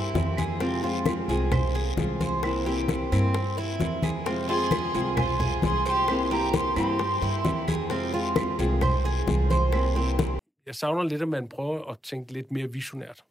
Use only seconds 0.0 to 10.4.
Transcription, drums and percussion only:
0.15 high bongo soft
0.15 low bongo medium
0.15 high conga medium
0.15 short guiro medium
0.37 high bongo soft
0.37 high conga medium
0.37 short guiro medium
0.37 claves medium
0.60 high bongo medium
0.60 high conga soft
0.60 long guiro medium
0.83 high bongo soft
0.83 high conga soft
1.06 high bongo medium
1.06 high conga medium
1.06 short guiro medium
1.06 claves medium
1.29 high conga soft
1.29 short guiro medium
1.52 high bongo medium
1.52 high conga soft
1.52 low conga medium
1.52 long guiro medium
1.52 claves medium
1.74 high bongo soft
1.74 high conga soft
1.97 high bongo soft
1.97 low bongo medium
1.97 high conga medium
1.97 short guiro medium
2.21 high bongo soft
2.21 high conga medium
2.21 short guiro medium
2.43 high bongo medium
2.43 high conga soft
2.43 long guiro medium
2.43 claves medium
2.66 high bongo soft
2.66 high conga soft
2.88 high bongo medium
2.88 high conga medium
2.88 short guiro medium
3.12 high conga soft
3.12 short guiro medium
3.12 claves medium
3.34 high bongo medium
3.34 high conga soft
3.34 long guiro medium
3.57 high bongo soft
3.57 high conga soft
3.80 high bongo soft
3.80 low bongo medium
3.80 high conga medium
3.80 short guiro medium
4.02 high bongo soft
4.02 high conga medium
4.02 short guiro medium
4.02 claves medium
4.25 high bongo medium
4.25 high conga soft
4.25 long guiro medium
4.49 high bongo soft
4.49 high conga soft
4.71 high bongo medium
4.71 high conga medium
4.71 short guiro medium
4.71 claves medium
4.94 high conga soft
4.94 short guiro medium
5.17 high bongo medium
5.17 high conga soft
5.17 low conga medium
5.17 long guiro medium
5.17 claves medium
5.40 high bongo soft
5.40 high conga soft
5.40 low conga medium
5.62 high bongo soft
5.62 low bongo medium
5.62 high conga medium
5.62 short guiro medium
5.85 high bongo soft
5.85 short guiro medium
6.08 high bongo medium
6.08 high conga soft
6.08 long guiro medium
6.08 claves medium
6.31 high bongo soft
6.31 high conga soft
6.53 high bongo medium
6.53 high conga loud
6.53 short guiro medium
6.76 high conga soft
6.76 short guiro medium
6.76 claves medium
6.99 high bongo medium
6.99 high conga soft
6.99 long guiro medium
7.22 high bongo soft
7.22 high conga soft
7.45 high bongo soft
7.45 low bongo medium
7.45 high conga medium
7.45 short guiro medium
7.68 high bongo soft
7.68 high conga loud
7.68 short guiro medium
7.68 claves medium
7.90 high bongo medium
7.90 high conga soft
7.90 long guiro medium
8.13 high bongo soft
8.13 high conga soft
8.36 high bongo medium
8.36 high conga loud
8.36 short guiro medium
8.36 claves medium
8.59 high conga soft
8.59 short guiro medium
8.81 high bongo medium
8.81 high conga soft
8.81 low conga medium
8.81 long guiro medium
8.81 claves medium
9.04 high bongo soft
9.04 high conga soft
9.28 high bongo soft
9.28 low bongo medium
9.28 high conga medium
9.28 short guiro medium
9.50 high bongo soft
9.50 high conga medium
9.50 short guiro medium
9.73 high bongo medium
9.73 high conga soft
9.73 long guiro medium
9.73 claves medium
9.96 high bongo soft
9.96 high conga soft
10.19 high bongo medium
10.19 high conga loud
10.19 short guiro medium

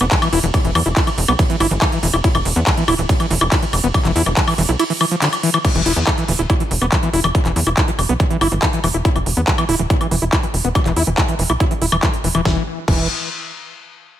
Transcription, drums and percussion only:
0.01 closed hi-hat medium
0.01 high woodblock soft
0.11 kick loud
0.11 clap loud
0.11 closed hi-hat medium
0.11 ride medium
0.22 closed hi-hat medium
0.22 high woodblock medium
0.33 open hi-hat loud
0.43 closed hi-hat medium
0.54 kick loud
0.54 closed hi-hat loud
0.54 ride medium
0.54 high woodblock soft
0.65 closed hi-hat medium
0.75 open hi-hat loud
0.75 high woodblock medium
0.86 closed hi-hat medium
0.96 kick loud
0.96 clap loud
0.96 closed hi-hat medium
0.96 ride medium
1.07 closed hi-hat medium
1.07 high woodblock soft
1.18 open hi-hat loud
1.28 high woodblock medium
1.39 kick loud
1.39 closed hi-hat medium
1.39 ride medium
1.50 closed hi-hat medium
1.60 open hi-hat loud
1.60 high woodblock soft
1.71 closed hi-hat medium
1.82 kick loud
1.82 clap loud
1.82 closed hi-hat medium
1.82 ride medium
1.82 high woodblock medium
1.92 closed hi-hat medium
2.03 open hi-hat loud
2.14 closed hi-hat medium
2.14 high woodblock soft
2.24 kick loud
2.24 closed hi-hat loud
2.24 ride medium
2.35 closed hi-hat medium
2.35 high woodblock medium
2.45 open hi-hat loud
2.56 closed hi-hat medium
2.67 kick loud
2.67 clap loud
2.67 closed hi-hat loud
2.67 ride medium
2.67 high woodblock soft
2.77 closed hi-hat medium
2.88 open hi-hat loud
2.88 high woodblock medium
2.99 closed hi-hat medium
3.09 kick loud
3.09 closed hi-hat loud
3.09 ride medium
3.20 closed hi-hat medium
3.20 high woodblock soft
3.31 open hi-hat loud
3.41 closed hi-hat medium
3.41 high woodblock medium
3.52 kick loud
3.52 clap loud
3.52 closed hi-hat loud
3.52 ride medium
3.62 closed hi-hat medium
3.73 open hi-hat loud
3.73 high woodblock soft
3.84 closed hi-hat medium
3.94 kick loud
3.94 closed hi-hat loud
3.94 ride medium
3.94 high woodblock medium
4.05 clap soft
4.05 closed hi-hat medium
4.16 open hi-hat loud
4.26 closed hi-hat medium
4.26 high woodblock soft
4.37 kick loud
4.37 clap loud
4.37 closed hi-hat loud
4.37 ride medium
4.48 open hi-hat medium
4.48 high woodblock medium
4.58 open hi-hat loud
4.69 closed hi-hat medium
4.79 closed hi-hat loud
4.79 ride medium
4.79 high woodblock soft
4.90 open hi-hat medium
5.01 open hi-hat loud
5.01 high woodblock medium
5.11 closed hi-hat medium
5.22 clap loud
5.22 closed hi-hat medium
5.22 ride medium
5.33 closed hi-hat medium
5.33 high woodblock soft
5.43 open hi-hat loud
5.54 closed hi-hat medium
5.54 high woodblock medium
5.65 kick loud
5.65 closed hi-hat loud
5.65 crash loud
5.65 high woodblock soft
5.75 closed hi-hat medium
5.86 open hi-hat loud
5.96 closed hi-hat medium
6.07 kick loud
6.07 clap loud
6.07 closed hi-hat loud
6.07 high woodblock medium
6.18 closed hi-hat medium
6.28 open hi-hat loud
6.39 closed hi-hat medium
6.50 kick loud
6.50 closed hi-hat medium
6.50 high woodblock soft
6.60 closed hi-hat medium
6.71 open hi-hat loud
6.82 closed hi-hat medium
6.82 high woodblock soft
6.92 kick loud
6.92 clap loud
6.92 closed hi-hat loud
7.03 closed hi-hat medium
7.13 open hi-hat loud
7.24 closed hi-hat medium
7.24 high woodblock medium
7.35 kick loud
7.35 closed hi-hat loud
7.45 clap soft
7.45 closed hi-hat medium
7.56 open hi-hat loud
7.67 closed hi-hat medium
7.67 high woodblock soft
7.77 kick loud
7.77 clap loud
7.77 closed hi-hat medium
7.88 closed hi-hat medium
7.99 open hi-hat loud
7.99 high woodblock soft
8.09 closed hi-hat medium
8.20 kick loud
8.20 closed hi-hat medium
8.31 closed hi-hat medium
8.41 open hi-hat loud
8.41 high woodblock medium
8.52 closed hi-hat medium
8.62 kick loud
8.62 clap loud
8.62 closed hi-hat medium
8.73 closed hi-hat medium
8.84 open hi-hat loud
8.84 high woodblock soft
8.94 closed hi-hat medium
9.05 kick loud
9.05 closed hi-hat medium
9.16 closed hi-hat medium
9.16 high woodblock soft
9.26 open hi-hat loud
9.37 closed hi-hat medium
9.48 kick loud
9.48 clap loud
9.48 closed hi-hat medium
9.58 closed hi-hat medium
9.58 high woodblock medium
9.69 open hi-hat loud
9.79 closed hi-hat medium
9.90 kick loud
9.90 closed hi-hat medium
10.01 closed hi-hat soft
10.01 high woodblock soft
10.11 open hi-hat loud
10.22 closed hi-hat medium
10.33 kick loud
10.33 clap loud
10.33 closed hi-hat medium
10.33 high woodblock soft
10.43 closed hi-hat medium
10.54 open hi-hat loud
10.65 closed hi-hat medium
10.75 kick loud
10.75 closed hi-hat medium
10.75 high woodblock medium
10.86 clap soft
10.86 closed hi-hat medium
10.96 open hi-hat loud
11.07 closed hi-hat soft
11.18 kick loud
11.18 clap loud
11.18 closed hi-hat medium
11.18 high woodblock soft
11.28 closed hi-hat medium
11.39 open hi-hat loud
11.50 closed hi-hat soft
11.50 high woodblock soft
11.60 kick loud
11.60 closed hi-hat medium
11.71 closed hi-hat medium
11.82 open hi-hat loud
11.92 closed hi-hat soft
11.92 high woodblock medium
12.03 kick loud
12.03 clap loud
12.03 closed hi-hat medium
12.13 closed hi-hat soft
12.24 open hi-hat loud
12.35 closed hi-hat medium
12.35 high woodblock soft
12.45 kick loud
12.45 snare medium
12.88 kick loud
12.88 crash medium

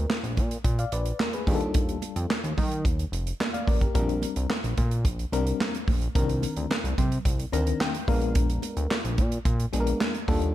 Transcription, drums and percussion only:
0.10 snare loud
0.10 clap medium
0.10 high conga medium
0.24 closed hi-hat soft
0.37 kick medium
0.37 closed hi-hat medium
0.37 muted conga medium
0.51 closed hi-hat medium
0.64 kick loud
0.64 closed hi-hat medium
0.79 closed hi-hat soft
0.92 closed hi-hat medium
1.06 closed hi-hat medium
1.20 snare loud
1.20 clap medium
1.20 high conga medium
1.33 closed hi-hat medium
1.47 kick loud
1.47 open hi-hat medium
1.47 high conga medium
1.61 closed hi-hat soft
1.74 kick loud
1.74 closed hi-hat loud
1.74 muted conga medium
1.89 closed hi-hat soft
2.02 closed hi-hat medium
2.02 muted conga soft
2.16 closed hi-hat medium
2.30 snare loud
2.30 clap medium
2.30 high conga medium
2.44 closed hi-hat soft
2.58 kick medium
2.58 open hi-hat medium
2.58 muted conga soft
2.58 low conga medium
2.72 closed hi-hat medium
2.85 kick loud
2.85 closed hi-hat medium
2.99 closed hi-hat medium
3.13 closed hi-hat medium
3.27 closed hi-hat medium
3.40 snare loud
3.40 clap medium
3.40 high conga medium
3.54 closed hi-hat medium
3.54 high conga soft
3.68 kick loud
3.68 open hi-hat medium
3.68 high conga medium
3.81 kick medium
3.81 closed hi-hat soft
3.95 kick loud
3.95 closed hi-hat loud
3.95 muted conga medium
4.09 closed hi-hat soft
4.22 closed hi-hat medium
4.22 muted conga soft
4.36 closed hi-hat soft
4.50 snare loud
4.50 clap medium
4.50 high conga medium
4.64 closed hi-hat soft
4.77 kick medium
4.77 closed hi-hat medium
4.77 muted conga medium
4.91 closed hi-hat medium
5.05 kick loud
5.05 closed hi-hat medium
5.19 closed hi-hat soft
5.32 closed hi-hat medium
5.32 muted conga soft
5.47 closed hi-hat medium
5.60 snare loud
5.60 clap medium
5.60 high conga medium
5.75 closed hi-hat medium
5.88 kick loud
5.88 open hi-hat medium
5.88 high conga medium
6.02 closed hi-hat soft
6.15 kick loud
6.15 closed hi-hat medium
6.15 muted conga medium
6.29 closed hi-hat medium
6.42 closed hi-hat medium
6.42 muted conga medium
6.57 closed hi-hat soft
6.71 snare loud
6.71 clap medium
6.71 high conga medium
6.85 closed hi-hat soft
6.98 kick medium
6.98 closed hi-hat medium
6.98 muted conga medium
6.98 low conga medium
7.12 closed hi-hat medium
7.25 kick loud
7.25 closed hi-hat loud
7.39 closed hi-hat medium
7.52 closed hi-hat medium
7.52 muted conga soft
7.67 closed hi-hat medium
7.81 snare loud
7.81 clap medium
7.81 high conga medium
7.94 closed hi-hat medium
8.08 kick loud
8.08 open hi-hat medium
8.08 high conga medium
8.22 closed hi-hat soft
8.35 kick loud
8.35 closed hi-hat loud
8.35 muted conga medium
8.50 closed hi-hat medium
8.62 closed hi-hat medium
8.62 muted conga soft
8.77 closed hi-hat soft
8.91 snare loud
8.91 clap medium
8.91 high conga medium
9.05 closed hi-hat soft
9.18 kick medium
9.18 closed hi-hat medium
9.18 muted conga medium
9.32 closed hi-hat medium
9.45 kick loud
9.45 closed hi-hat medium
9.60 closed hi-hat soft
9.73 closed hi-hat medium
9.73 muted conga soft
9.87 closed hi-hat medium
10.01 snare loud
10.01 clap medium
10.01 high conga medium
10.15 closed hi-hat soft
10.28 kick loud
10.28 open hi-hat medium
10.28 high conga medium
10.42 closed hi-hat soft

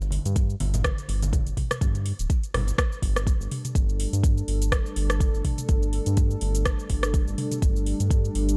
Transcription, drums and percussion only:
0.01 muted conga medium
0.01 cabasa soft
0.10 open hi-hat medium
0.10 high conga medium
0.26 closed hi-hat soft
0.26 cabasa medium
0.36 kick loud
0.36 closed hi-hat medium
0.36 muted conga soft
0.36 cabasa medium
0.50 cabasa soft
0.60 open hi-hat medium
0.60 high conga loud
0.74 closed hi-hat soft
0.74 muted conga medium
0.74 low conga medium
0.74 cabasa medium
0.84 kick loud
0.84 cross-stick loud
0.84 closed hi-hat medium
0.84 high conga medium
0.84 cabasa medium
0.98 closed hi-hat soft
0.98 cabasa soft
1.09 open hi-hat medium
1.09 muted conga soft
1.22 closed hi-hat soft
1.22 high conga medium
1.22 cabasa medium
1.33 kick loud
1.33 closed hi-hat medium
1.33 high conga medium
1.33 low conga loud
1.33 cabasa medium
1.47 closed hi-hat soft
1.47 cabasa soft
1.57 kick medium
1.57 mid tom medium
1.57 open hi-hat medium
1.57 muted conga soft
1.57 high conga medium
1.71 cross-stick medium
1.71 closed hi-hat soft
1.71 mid tom medium
1.71 cabasa medium
1.81 kick loud
1.81 closed hi-hat medium
1.81 high conga medium
1.81 cabasa medium
1.95 closed hi-hat soft
1.95 muted conga medium
1.95 cabasa soft
2.06 open hi-hat medium
2.19 closed hi-hat soft
2.19 cabasa medium
2.30 kick loud
2.30 closed hi-hat medium
2.30 muted conga soft
2.30 cabasa medium
2.44 closed hi-hat soft
2.44 cabasa soft
2.54 cross-stick medium
2.54 open hi-hat medium
2.54 high conga medium
2.54 low conga loud
2.67 closed hi-hat soft
2.67 muted conga medium
2.67 cabasa medium
2.78 kick loud
2.78 cross-stick loud
2.78 closed hi-hat medium
2.78 cabasa medium
2.92 cabasa soft
3.02 kick medium
3.02 open hi-hat medium
3.16 cross-stick medium
3.16 closed hi-hat soft
3.16 cabasa medium
3.27 kick loud
3.27 closed hi-hat medium
3.27 cabasa medium
3.41 cabasa soft
3.51 mid tom medium
3.51 open hi-hat medium
3.65 closed hi-hat soft
3.65 mid tom medium
3.65 cabasa medium
3.75 kick loud
3.75 closed hi-hat medium
3.75 cabasa medium
3.89 cabasa soft
4.00 open hi-hat loud
4.13 closed hi-hat soft
4.13 cabasa medium
4.24 kick loud
4.24 closed hi-hat medium
4.24 cabasa medium
4.38 cabasa soft
4.48 open hi-hat medium
4.62 closed hi-hat soft
4.62 cabasa medium
4.72 kick loud
4.72 cross-stick loud
4.72 closed hi-hat medium
4.72 cabasa medium
4.86 cabasa soft
4.96 open hi-hat medium
5.10 cross-stick medium
5.10 closed hi-hat soft
5.10 cabasa medium
5.20 kick loud
5.20 closed hi-hat medium
5.20 cabasa medium
5.34 cabasa soft
5.45 kick medium
5.45 mid tom medium
5.45 open hi-hat medium
5.58 closed hi-hat soft
5.58 mid tom medium
5.58 cabasa medium
5.69 kick loud
5.69 closed hi-hat medium
5.69 cabasa medium
5.83 cabasa soft
5.93 open hi-hat medium
6.06 closed hi-hat soft
6.06 cabasa medium
6.17 kick loud
6.17 closed hi-hat medium
6.17 cabasa medium
6.31 cabasa soft
6.41 open hi-hat medium
6.55 closed hi-hat soft
6.55 cabasa medium
6.66 kick loud
6.66 cross-stick loud
6.66 closed hi-hat medium
6.66 cabasa medium
6.79 cabasa soft
6.90 kick medium
6.90 open hi-hat medium
7.03 cross-stick medium
7.03 closed hi-hat soft
7.03 cabasa medium
7.14 kick loud
7.14 closed hi-hat medium
7.14 cabasa medium
7.28 cabasa soft
7.38 mid tom medium
7.38 open hi-hat medium
7.52 closed hi-hat soft
7.52 mid tom medium
7.52 cabasa medium
7.62 kick loud
7.62 closed hi-hat medium
7.62 cabasa medium
7.76 cabasa soft
7.86 open hi-hat medium
8.00 closed hi-hat soft
8.00 cabasa medium
8.11 kick loud
8.11 closed hi-hat medium
8.11 cabasa medium
8.25 cabasa soft
8.35 open hi-hat medium
8.49 closed hi-hat soft
8.49 cabasa medium

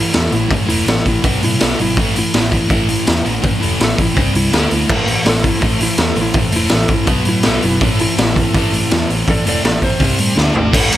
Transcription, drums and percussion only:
0.13 snare loud
0.13 open hi-hat medium
0.32 open hi-hat medium
0.51 kick loud
0.51 open hi-hat medium
0.69 open hi-hat medium
0.88 snare loud
0.88 open hi-hat medium
1.06 kick medium
1.06 open hi-hat medium
1.24 kick loud
1.24 open hi-hat medium
1.42 open hi-hat medium
1.60 snare loud
1.60 open hi-hat medium
1.79 open hi-hat medium
1.97 kick loud
1.97 open hi-hat medium
2.16 open hi-hat medium
2.34 snare loud
2.34 open hi-hat medium
2.52 kick medium
2.52 open hi-hat medium
2.70 kick loud
2.70 open hi-hat medium
2.89 open hi-hat medium
3.07 snare loud
3.07 open hi-hat medium
3.26 open hi-hat medium
3.44 kick loud
3.44 open hi-hat medium
3.62 open hi-hat medium
3.80 snare loud
3.80 open hi-hat medium
3.98 kick medium
3.98 open hi-hat medium
4.17 kick loud
4.17 open hi-hat medium
4.35 open hi-hat medium
4.53 snare loud
4.53 open hi-hat medium
4.71 open hi-hat medium
4.89 kick loud
4.89 crash loud
5.07 open hi-hat medium
5.25 snare loud
5.25 open hi-hat medium
5.44 kick medium
5.44 open hi-hat medium
5.61 kick loud
5.61 open hi-hat medium
5.80 open hi-hat medium
5.98 snare loud
5.98 open hi-hat medium
6.16 open hi-hat medium
6.33 kick loud
6.33 open hi-hat medium
6.52 open hi-hat medium
6.69 snare loud
6.69 open hi-hat medium
6.88 kick loud
6.88 open hi-hat medium
7.07 kick loud
7.07 open hi-hat medium
7.25 open hi-hat medium
7.43 snare loud
7.43 open hi-hat medium
7.62 open hi-hat medium
7.81 kick loud
7.81 open hi-hat medium
7.99 open hi-hat medium
8.18 snare loud
8.18 open hi-hat medium
8.36 kick medium
8.36 open hi-hat medium
8.54 kick loud
8.54 open hi-hat medium
8.73 open hi-hat medium
8.91 snare loud
8.91 open hi-hat medium
9.10 open hi-hat medium
9.28 kick loud
9.28 open hi-hat medium
9.46 open hi-hat medium
9.64 snare loud
9.64 open hi-hat medium
9.82 kick medium
9.82 open hi-hat medium
10.00 kick loud
10.00 open hi-hat medium
10.18 open hi-hat medium
10.37 snare medium
10.55 floor tom medium
10.73 kick loud
10.73 crash loud
10.92 ride medium

